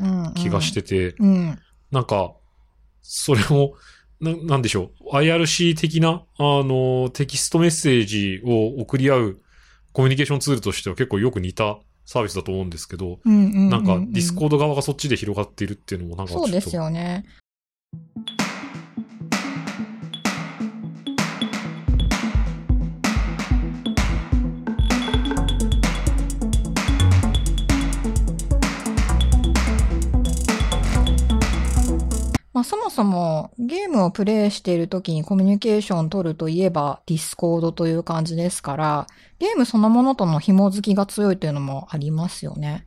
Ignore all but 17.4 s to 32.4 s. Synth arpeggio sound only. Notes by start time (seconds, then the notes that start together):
17.93 E3
18.16 A3
18.39 E3
18.62 C#4
18.74 E3
18.97 A3
19.21 E3
19.44 C#4
19.55 E3
19.79 A3
20.02 E3
20.25 C#4
20.37 E3
20.60 A3
20.83 E3
21.07 C#4
21.18 E3
21.41 A3
21.65 E3
21.88 B3
22.00 E3
22.23 A3
22.46 E3
22.69 B3
22.81 E3
23.04 A3
23.28 E3
23.51 B3
23.62 E3
23.86 A3
24.09 E3
24.32 B3
24.44 E3
24.67 A3
24.90 B3
25.14 B3
25.25 C#4
25.37 E3
25.60 A3
25.83 E3
26.07 C#4
26.18 E3
26.41 A3
26.65 E3
26.88 C#4
27.00 E3
27.23 A3
27.46 E3
27.69 C#4
27.81 E3
28.04 A3
28.28 E3
28.51 C#4
28.62 E3
28.86 A3
29.09 E3
29.32 B3
29.44 E3
29.67 A3
29.90 E3
30.14 B3
30.25 E3
30.48 A3
30.72 E3
30.95 B3
31.07 E3
31.30 A3
31.53 E3
31.76 B3
31.88 E3
32.11 A3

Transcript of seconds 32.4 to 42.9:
まあそもそもゲームをプレイしている時にコミュニケーションを取るといえばディスコードという感じですから、ゲームそのものとの紐づきが強いというのもありますよね。